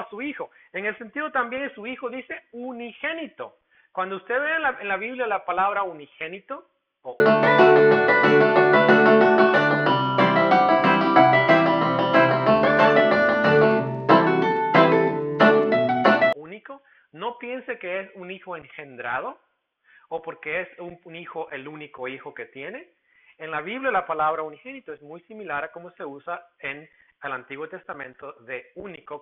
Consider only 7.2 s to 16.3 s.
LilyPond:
<<
  \new Staff \with { instrumentName = "Resonator guitar played with a steel bar" } { \time 4/4 \key d \mixolydian \tempo 4 = 184 r8 b'8 fis'8 a'8 fis'8 b'8 fis'8 a'8 | fis'8 b'8 fis'8 a'8 fis'8 fis'8 r4 | r4 d''8 e''8 fis''2 | fis''8 e''8 e''2. |
r8 d''8 d''8 e''8 d''2 | r4 a'8 fis'8 a'4 b'8 a'8 | r2 e''8 fis''4 e''8 | }
  \new Staff \with { instrumentName = "Mandolin" } { \time 4/4 \key d \mixolydian r4 <a fis' d'' a''>8 r4. <a fis' d'' a''>8 r8 | r4 <a fis' d'' a''>8 r4. <a fis' d'' a''>8 r8 | r4 <c' e' c'' g''>8 r4. <c' e' c'' g''>8 r8 | r4 <c' e' c'' g''>8 r4. <c' e' c'' g''>8 r8 |
r4 <a fis' d'' a''>8 r4. <a fis' d'' a''>8 r8 | r4 <c' e' c'' g''>8 r4. <c' e' c'' g''>8 r8 | r4 <a fis' d'' a''>8 r4. <a fis' d'' a''>8 r8 | }
  \new Staff \with { instrumentName = "Five-string banjo" } { \time 4/4 \key d \mixolydian <a d'>8 d'8 a8 d'8 d'8 d'8 d'8 a8 | d'8 a8 d'8 a8 d'8 a8 d'8 d'8 | g4 g8 c'8 g'8 e'8 g8 g'8 | e'8 g8 g'8 g8 c'8 g8 e'8 c'8 |
a8 d'8 a8 d'8 d'8 d'8 d'8 a8 | r4 <g c' e'>8 r4. <g c' e'>8 r8 | r4 <a d'>8 r4. <a d'>8 r8 | }
  \new Staff \with { instrumentName = "Steel-string acoustic guitar" } { \time 4/4 \key d \mixolydian << { r4 <d a d' fis'>4 r4 <d a d' fis'>8 <d' fis'>8 | r4 <d a d' fis'>4 r2 | r4 <e g c' e'>4 r4 <e g c' e'>8 <c' e'>8 | r4 <e g c' e'>4 r2 |
r4 <d a d' fis'>8 <d' fis'>8 r4 <d a d' fis'>8 <d' fis'>8 | r4 <e g c' e'>4 r4 <e g c' e'>4 | r4 <d a d' fis'>8 <d' fis'>8 r2 | } \\ { d2 a,2 | d2 a,4 d4 | c2 g,2 | c2 b4 c4 |
d2 a,2 | c2 g,2 | d2 b,4 r4 | } >> }
  \new Staff \with { instrumentName = "Upright bass" } { \clef bass \time 4/4 \key d \mixolydian d,2 a,,2 | d,2 a,,2 | c,2 g,,2 | c,4 a,,4 b,,4 c,4 |
d,2 e,4 d,4 | c,2 g,,2 | d,2 a,,2 | }
>>